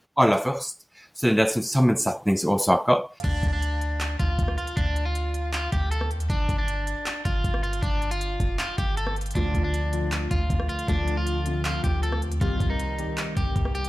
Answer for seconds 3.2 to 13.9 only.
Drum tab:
CC |x-------------------------------|--------------------------------|--------------------------------|--------------------------------|
HH |x---x---x---x---x---x---x---x-x-|x---x---x---x---x---x---x---x-x-|x---x---x---x---x---x---x---x-x-|x---x-x-x---x---x---x---x---xxxx|
CP |----------------x---------------|----------------x---------------|----------------x---------------|----------------x---------------|
SD |--------------------------r-----|--------------------------r-----|--------------------------r-----|--------------------------r-----|
BD |o---o---------------o---o-------|o-------------------o-----------|o---o---------------o---o-------|o-----------o-------o-----------|

CC |--------------------------------|--------------------------------|--------------------------------|
HH |x---x---x---x---x---x---x---x-x-|x---x---x---x---x---x---x---x-x-|x---x---x---x---x---x---x---x-x-|
CP |----------------x---------------|----------------x---------------|----------------x---------------|
SD |--------------------------r-----|--------------------------r-----|--------------------------r-----|
BD |o---o---------------o---o-------|o-------------------o-----------|o---o---------------o---o-------|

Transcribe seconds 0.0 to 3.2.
aller først. Så det er en del sånn sammensetningsårsaker.